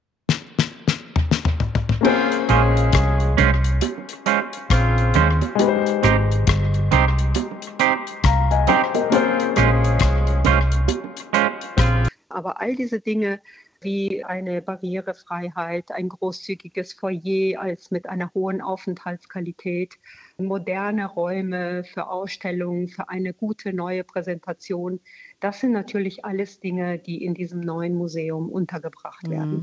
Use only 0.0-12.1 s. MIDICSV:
0, 0, Header, 1, 6, 480
1, 0, Start_track
1, 0, Tempo, 884956
1, 1109, Time_signature, 4, 2, 24, 8
1, 6554, End_track
2, 0, Start_track
2, 0, Title_t, "Grand piano"
2, 0, Program_c, 0, 0
2, 1090, Note_on_c, 0, 58, 73
2, 1100, Note_on_c, 0, 61, 66
2, 1111, Note_on_c, 0, 68, 70
2, 1121, Note_on_c, 0, 72, 80
2, 1226, Control_c, 0, 64, 127
2, 2998, Note_off_c, 0, 58, 0
2, 3003, Note_off_c, 0, 61, 0
2, 3008, Note_off_c, 0, 68, 0
2, 3012, Note_on_c, 0, 56, 80
2, 3014, Note_off_c, 0, 72, 0
2, 3024, Note_on_c, 0, 63, 70
2, 3033, Note_on_c, 0, 67, 69
2, 3037, Control_c, 0, 64, 0
2, 3044, Note_on_c, 0, 71, 63
2, 3080, Note_off_c, 0, 71, 0
2, 3080, Note_on_c, 0, 72, 76
2, 3121, Control_c, 0, 64, 127
2, 4474, Note_off_c, 0, 72, 0
2, 4474, Note_on_c, 0, 82, 65
2, 4476, Note_on_c, 0, 77, 50
2, 4613, Note_off_c, 0, 82, 0
2, 4614, Note_off_c, 0, 77, 0
2, 4617, Note_on_c, 0, 80, 64
2, 4621, Note_on_c, 0, 75, 56
2, 4705, Note_off_c, 0, 80, 0
2, 4707, Note_off_c, 0, 75, 0
2, 4713, Note_on_c, 0, 79, 68
2, 4716, Note_on_c, 0, 72, 59
2, 4852, Note_off_c, 0, 79, 0
2, 4854, Note_off_c, 0, 72, 0
2, 4854, Note_on_c, 0, 70, 50
2, 4854, Note_on_c, 0, 75, 56
2, 4920, Note_off_c, 0, 56, 0
2, 4926, Note_off_c, 0, 63, 0
2, 4930, Note_off_c, 0, 67, 0
2, 4935, Note_on_c, 0, 58, 76
2, 4946, Note_on_c, 0, 61, 64
2, 4956, Control_c, 0, 64, 0
2, 4957, Note_on_c, 0, 68, 70
2, 4967, Note_on_c, 0, 72, 81
2, 5039, Control_c, 0, 64, 127
2, 5084, Note_off_c, 0, 70, 0
2, 5084, Note_off_c, 0, 75, 0
2, 6554, Note_off_c, 0, 58, 0
2, 6554, Note_off_c, 0, 61, 0
2, 6554, Note_off_c, 0, 68, 0
2, 6554, Note_off_c, 0, 72, 0
2, 6554, End_track
3, 0, Start_track
3, 0, Title_t, "Clean electric guitar"
3, 0, Program_c, 1, 27
3, 1349, Note_on_c, 1, 56, 64
3, 1354, Note_on_c, 1, 61, 79
3, 1356, Note_on_c, 1, 65, 71
3, 1358, Note_on_c, 1, 72, 71
3, 1416, Note_off_c, 1, 56, 0
3, 1418, Note_off_c, 1, 61, 0
3, 1419, Note_off_c, 1, 65, 0
3, 1420, Note_off_c, 1, 72, 0
3, 1830, Note_on_c, 1, 56, 81
3, 1831, Note_on_c, 1, 61, 91
3, 1836, Note_on_c, 1, 65, 83
3, 1838, Note_on_c, 1, 72, 82
3, 1896, Note_off_c, 1, 56, 0
3, 1897, Note_off_c, 1, 61, 0
3, 1899, Note_off_c, 1, 65, 0
3, 1900, Note_off_c, 1, 72, 0
3, 2310, Note_on_c, 1, 56, 74
3, 2313, Note_on_c, 1, 61, 76
3, 2316, Note_on_c, 1, 65, 76
3, 2319, Note_on_c, 1, 72, 69
3, 2376, Note_off_c, 1, 56, 0
3, 2377, Note_off_c, 1, 61, 0
3, 2379, Note_off_c, 1, 65, 0
3, 2380, Note_off_c, 1, 72, 0
3, 2794, Note_on_c, 1, 56, 70
3, 2795, Note_on_c, 1, 61, 81
3, 2798, Note_on_c, 1, 65, 81
3, 2799, Note_on_c, 1, 72, 93
3, 2858, Note_off_c, 1, 56, 0
3, 2858, Note_off_c, 1, 61, 0
3, 2860, Note_off_c, 1, 65, 0
3, 2861, Note_off_c, 1, 72, 0
3, 3270, Note_on_c, 1, 60, 80
3, 3274, Note_on_c, 1, 63, 75
3, 3277, Note_on_c, 1, 67, 85
3, 3279, Note_on_c, 1, 72, 82
3, 3336, Note_off_c, 1, 60, 0
3, 3338, Note_off_c, 1, 63, 0
3, 3340, Note_off_c, 1, 67, 0
3, 3340, Note_off_c, 1, 72, 0
3, 3749, Note_on_c, 1, 60, 80
3, 3753, Note_on_c, 1, 63, 84
3, 3757, Note_on_c, 1, 67, 84
3, 3758, Note_on_c, 1, 72, 91
3, 3816, Note_off_c, 1, 60, 0
3, 3818, Note_off_c, 1, 63, 0
3, 3819, Note_off_c, 1, 67, 0
3, 3820, Note_off_c, 1, 72, 0
3, 4229, Note_on_c, 1, 60, 87
3, 4232, Note_on_c, 1, 63, 80
3, 4233, Note_on_c, 1, 67, 86
3, 4236, Note_on_c, 1, 72, 92
3, 4296, Note_off_c, 1, 60, 0
3, 4298, Note_off_c, 1, 63, 0
3, 4298, Note_off_c, 1, 67, 0
3, 4299, Note_off_c, 1, 72, 0
3, 4706, Note_on_c, 1, 60, 84
3, 4709, Note_on_c, 1, 63, 82
3, 4712, Note_on_c, 1, 67, 97
3, 4714, Note_on_c, 1, 72, 98
3, 4774, Note_off_c, 1, 60, 0
3, 4776, Note_off_c, 1, 63, 0
3, 4777, Note_off_c, 1, 67, 0
3, 4778, Note_off_c, 1, 72, 0
3, 5186, Note_on_c, 1, 56, 66
3, 5191, Note_on_c, 1, 61, 71
3, 5193, Note_on_c, 1, 65, 75
3, 5197, Note_on_c, 1, 72, 73
3, 5255, Note_off_c, 1, 56, 0
3, 5257, Note_off_c, 1, 61, 0
3, 5258, Note_off_c, 1, 65, 0
3, 5260, Note_off_c, 1, 72, 0
3, 5671, Note_on_c, 1, 56, 84
3, 5674, Note_on_c, 1, 61, 86
3, 5675, Note_on_c, 1, 65, 95
3, 5678, Note_on_c, 1, 72, 91
3, 5737, Note_off_c, 1, 56, 0
3, 5739, Note_off_c, 1, 61, 0
3, 5739, Note_off_c, 1, 65, 0
3, 5741, Note_off_c, 1, 72, 0
3, 6146, Note_on_c, 1, 56, 90
3, 6148, Note_on_c, 1, 61, 82
3, 6152, Note_on_c, 1, 65, 96
3, 6154, Note_on_c, 1, 72, 89
3, 6215, Note_off_c, 1, 56, 0
3, 6216, Note_off_c, 1, 61, 0
3, 6218, Note_off_c, 1, 65, 0
3, 6219, Note_off_c, 1, 72, 0
3, 6554, End_track
4, 0, Start_track
4, 0, Title_t, "Horn section"
4, 0, Program_c, 2, 61
4, 1102, Note_on_c, 2, 49, 92
4, 1102, Note_on_c, 2, 60, 96
4, 1104, Note_on_c, 2, 53, 87
4, 1104, Note_on_c, 2, 65, 94
4, 1297, Note_off_c, 2, 49, 0
4, 1297, Note_off_c, 2, 60, 0
4, 1298, Note_off_c, 2, 53, 0
4, 1298, Note_off_c, 2, 65, 0
4, 1349, Note_on_c, 2, 53, 71
4, 1349, Note_on_c, 2, 56, 74
4, 1349, Note_on_c, 2, 68, 80
4, 1350, Note_on_c, 2, 61, 73
4, 1807, Note_off_c, 2, 53, 0
4, 1807, Note_off_c, 2, 56, 0
4, 1807, Note_off_c, 2, 68, 0
4, 1808, Note_off_c, 2, 61, 0
4, 2546, Note_on_c, 2, 49, 81
4, 2548, Note_on_c, 2, 53, 75
4, 2548, Note_on_c, 2, 60, 77
4, 2548, Note_on_c, 2, 65, 81
4, 2914, Note_off_c, 2, 49, 0
4, 2915, Note_off_c, 2, 53, 0
4, 2915, Note_off_c, 2, 60, 0
4, 2915, Note_off_c, 2, 65, 0
4, 4939, Note_on_c, 2, 53, 87
4, 4939, Note_on_c, 2, 65, 94
4, 4943, Note_on_c, 2, 60, 92
4, 4944, Note_on_c, 2, 49, 95
4, 5136, Note_off_c, 2, 53, 0
4, 5136, Note_off_c, 2, 65, 0
4, 5138, Note_off_c, 2, 60, 0
4, 5139, Note_off_c, 2, 49, 0
4, 5186, Note_on_c, 2, 56, 72
4, 5186, Note_on_c, 2, 68, 78
4, 5187, Note_on_c, 2, 61, 78
4, 5188, Note_on_c, 2, 53, 73
4, 5647, Note_off_c, 2, 56, 0
4, 5647, Note_off_c, 2, 61, 0
4, 5647, Note_off_c, 2, 68, 0
4, 5648, Note_off_c, 2, 53, 0
4, 6382, Note_on_c, 2, 53, 76
4, 6382, Note_on_c, 2, 65, 83
4, 6383, Note_on_c, 2, 49, 77
4, 6385, Note_on_c, 2, 60, 69
4, 6554, Note_off_c, 2, 49, 0
4, 6554, Note_off_c, 2, 53, 0
4, 6554, Note_off_c, 2, 60, 0
4, 6554, Note_off_c, 2, 65, 0
4, 6554, End_track
5, 0, Start_track
5, 0, Title_t, "Fingered electric bass"
5, 0, Program_c, 3, 33
5, 1354, Note_on_c, 3, 34, 90
5, 1574, Note_off_c, 3, 34, 0
5, 1594, Note_on_c, 3, 36, 84
5, 1814, Note_off_c, 3, 36, 0
5, 1838, Note_on_c, 3, 36, 81
5, 2056, Note_off_c, 3, 36, 0
5, 2553, Note_on_c, 3, 34, 91
5, 2773, Note_off_c, 3, 34, 0
5, 2795, Note_on_c, 3, 39, 85
5, 2929, Note_off_c, 3, 39, 0
5, 3275, Note_on_c, 3, 32, 94
5, 3494, Note_off_c, 3, 32, 0
5, 3513, Note_on_c, 3, 31, 91
5, 3734, Note_off_c, 3, 31, 0
5, 3756, Note_on_c, 3, 36, 82
5, 3975, Note_off_c, 3, 36, 0
5, 4471, Note_on_c, 3, 36, 91
5, 4692, Note_off_c, 3, 36, 0
5, 5195, Note_on_c, 3, 34, 85
5, 5415, Note_off_c, 3, 34, 0
5, 5431, Note_on_c, 3, 36, 88
5, 5653, Note_off_c, 3, 36, 0
5, 5674, Note_on_c, 3, 36, 90
5, 5894, Note_off_c, 3, 36, 0
5, 6390, Note_on_c, 3, 34, 98
5, 6554, Note_off_c, 3, 34, 0
5, 6554, End_track
6, 0, Start_track
6, 0, Title_t, "Drums"
6, 156, Note_on_c, 9, 38, 60
6, 211, Note_off_c, 9, 38, 0
6, 318, Note_on_c, 9, 38, 63
6, 372, Note_off_c, 9, 38, 0
6, 475, Note_on_c, 9, 38, 68
6, 530, Note_off_c, 9, 38, 0
6, 628, Note_on_c, 9, 45, 89
6, 683, Note_off_c, 9, 45, 0
6, 713, Note_on_c, 9, 38, 73
6, 767, Note_off_c, 9, 38, 0
6, 787, Note_on_c, 9, 45, 96
6, 841, Note_off_c, 9, 45, 0
6, 868, Note_on_c, 9, 43, 78
6, 923, Note_off_c, 9, 43, 0
6, 950, Note_on_c, 9, 43, 94
6, 1004, Note_off_c, 9, 43, 0
6, 1027, Note_on_c, 9, 43, 88
6, 1081, Note_off_c, 9, 43, 0
6, 1109, Note_on_c, 9, 60, 71
6, 1110, Note_on_c, 9, 49, 76
6, 1163, Note_off_c, 9, 60, 0
6, 1164, Note_off_c, 9, 49, 0
6, 1256, Note_on_c, 9, 42, 55
6, 1311, Note_off_c, 9, 42, 0
6, 1350, Note_on_c, 9, 42, 60
6, 1354, Note_on_c, 9, 60, 45
6, 1404, Note_off_c, 9, 42, 0
6, 1408, Note_off_c, 9, 60, 0
6, 1502, Note_on_c, 9, 42, 52
6, 1557, Note_off_c, 9, 42, 0
6, 1587, Note_on_c, 9, 42, 92
6, 1591, Note_on_c, 9, 36, 106
6, 1599, Note_on_c, 9, 37, 111
6, 1641, Note_off_c, 9, 42, 0
6, 1645, Note_off_c, 9, 36, 0
6, 1653, Note_off_c, 9, 37, 0
6, 1735, Note_on_c, 9, 42, 38
6, 1790, Note_off_c, 9, 42, 0
6, 1834, Note_on_c, 9, 42, 72
6, 1835, Note_on_c, 9, 61, 70
6, 1888, Note_off_c, 9, 42, 0
6, 1889, Note_off_c, 9, 61, 0
6, 1976, Note_on_c, 9, 42, 55
6, 2030, Note_off_c, 9, 42, 0
6, 2068, Note_on_c, 9, 42, 85
6, 2073, Note_on_c, 9, 60, 66
6, 2122, Note_off_c, 9, 42, 0
6, 2127, Note_off_c, 9, 60, 0
6, 2217, Note_on_c, 9, 42, 53
6, 2272, Note_off_c, 9, 42, 0
6, 2311, Note_on_c, 9, 42, 63
6, 2365, Note_off_c, 9, 42, 0
6, 2457, Note_on_c, 9, 42, 44
6, 2511, Note_off_c, 9, 42, 0
6, 2551, Note_on_c, 9, 36, 104
6, 2552, Note_on_c, 9, 42, 106
6, 2557, Note_on_c, 9, 37, 107
6, 2605, Note_off_c, 9, 36, 0
6, 2606, Note_off_c, 9, 42, 0
6, 2611, Note_off_c, 9, 37, 0
6, 2700, Note_on_c, 9, 42, 39
6, 2755, Note_off_c, 9, 42, 0
6, 2787, Note_on_c, 9, 42, 61
6, 2801, Note_on_c, 9, 61, 73
6, 2841, Note_off_c, 9, 42, 0
6, 2855, Note_off_c, 9, 61, 0
6, 2936, Note_on_c, 9, 42, 50
6, 2939, Note_on_c, 9, 60, 57
6, 2991, Note_off_c, 9, 42, 0
6, 2994, Note_off_c, 9, 60, 0
6, 3033, Note_on_c, 9, 42, 82
6, 3034, Note_on_c, 9, 60, 70
6, 3087, Note_off_c, 9, 42, 0
6, 3088, Note_off_c, 9, 60, 0
6, 3180, Note_on_c, 9, 42, 54
6, 3234, Note_off_c, 9, 42, 0
6, 3272, Note_on_c, 9, 42, 66
6, 3277, Note_on_c, 9, 37, 53
6, 3279, Note_on_c, 9, 60, 49
6, 3326, Note_off_c, 9, 42, 0
6, 3331, Note_off_c, 9, 37, 0
6, 3334, Note_off_c, 9, 60, 0
6, 3425, Note_on_c, 9, 42, 49
6, 3479, Note_off_c, 9, 42, 0
6, 3509, Note_on_c, 9, 42, 90
6, 3512, Note_on_c, 9, 36, 103
6, 3522, Note_on_c, 9, 37, 115
6, 3563, Note_off_c, 9, 42, 0
6, 3566, Note_off_c, 9, 36, 0
6, 3576, Note_off_c, 9, 37, 0
6, 3655, Note_on_c, 9, 42, 43
6, 3710, Note_off_c, 9, 42, 0
6, 3751, Note_on_c, 9, 42, 74
6, 3752, Note_on_c, 9, 61, 68
6, 3806, Note_off_c, 9, 42, 0
6, 3807, Note_off_c, 9, 61, 0
6, 3897, Note_on_c, 9, 42, 51
6, 3951, Note_off_c, 9, 42, 0
6, 3984, Note_on_c, 9, 42, 93
6, 3991, Note_on_c, 9, 60, 70
6, 4038, Note_off_c, 9, 42, 0
6, 4045, Note_off_c, 9, 60, 0
6, 4134, Note_on_c, 9, 42, 56
6, 4188, Note_off_c, 9, 42, 0
6, 4228, Note_on_c, 9, 42, 68
6, 4282, Note_off_c, 9, 42, 0
6, 4377, Note_on_c, 9, 42, 46
6, 4431, Note_off_c, 9, 42, 0
6, 4468, Note_on_c, 9, 42, 102
6, 4469, Note_on_c, 9, 36, 104
6, 4472, Note_on_c, 9, 37, 108
6, 4522, Note_off_c, 9, 42, 0
6, 4524, Note_off_c, 9, 36, 0
6, 4527, Note_off_c, 9, 37, 0
6, 4616, Note_on_c, 9, 42, 41
6, 4670, Note_off_c, 9, 42, 0
6, 4703, Note_on_c, 9, 42, 64
6, 4714, Note_on_c, 9, 61, 77
6, 4757, Note_off_c, 9, 42, 0
6, 4769, Note_off_c, 9, 61, 0
6, 4852, Note_on_c, 9, 42, 53
6, 4852, Note_on_c, 9, 60, 53
6, 4906, Note_off_c, 9, 42, 0
6, 4906, Note_off_c, 9, 60, 0
6, 4947, Note_on_c, 9, 42, 86
6, 4947, Note_on_c, 9, 60, 70
6, 5001, Note_off_c, 9, 42, 0
6, 5001, Note_off_c, 9, 60, 0
6, 5097, Note_on_c, 9, 42, 55
6, 5151, Note_off_c, 9, 42, 0
6, 5185, Note_on_c, 9, 42, 61
6, 5190, Note_on_c, 9, 37, 61
6, 5192, Note_on_c, 9, 60, 47
6, 5239, Note_off_c, 9, 42, 0
6, 5244, Note_off_c, 9, 37, 0
6, 5246, Note_off_c, 9, 60, 0
6, 5339, Note_on_c, 9, 42, 52
6, 5393, Note_off_c, 9, 42, 0
6, 5421, Note_on_c, 9, 42, 88
6, 5428, Note_on_c, 9, 36, 106
6, 5434, Note_on_c, 9, 37, 107
6, 5476, Note_off_c, 9, 42, 0
6, 5482, Note_off_c, 9, 36, 0
6, 5488, Note_off_c, 9, 37, 0
6, 5570, Note_on_c, 9, 42, 42
6, 5624, Note_off_c, 9, 42, 0
6, 5666, Note_on_c, 9, 42, 76
6, 5666, Note_on_c, 9, 61, 72
6, 5720, Note_off_c, 9, 42, 0
6, 5720, Note_off_c, 9, 61, 0
6, 5813, Note_on_c, 9, 42, 53
6, 5867, Note_off_c, 9, 42, 0
6, 5902, Note_on_c, 9, 60, 67
6, 5904, Note_on_c, 9, 42, 94
6, 5956, Note_off_c, 9, 60, 0
6, 5958, Note_off_c, 9, 42, 0
6, 6057, Note_on_c, 9, 42, 57
6, 6111, Note_off_c, 9, 42, 0
6, 6152, Note_on_c, 9, 42, 65
6, 6206, Note_off_c, 9, 42, 0
6, 6299, Note_on_c, 9, 42, 45
6, 6353, Note_off_c, 9, 42, 0
6, 6389, Note_on_c, 9, 36, 103
6, 6391, Note_on_c, 9, 42, 102
6, 6396, Note_on_c, 9, 37, 104
6, 6443, Note_off_c, 9, 36, 0
6, 6445, Note_off_c, 9, 42, 0
6, 6450, Note_off_c, 9, 37, 0
6, 6534, Note_on_c, 9, 42, 44
6, 6554, Note_off_c, 9, 42, 0
6, 6554, End_track
0, 0, End_of_file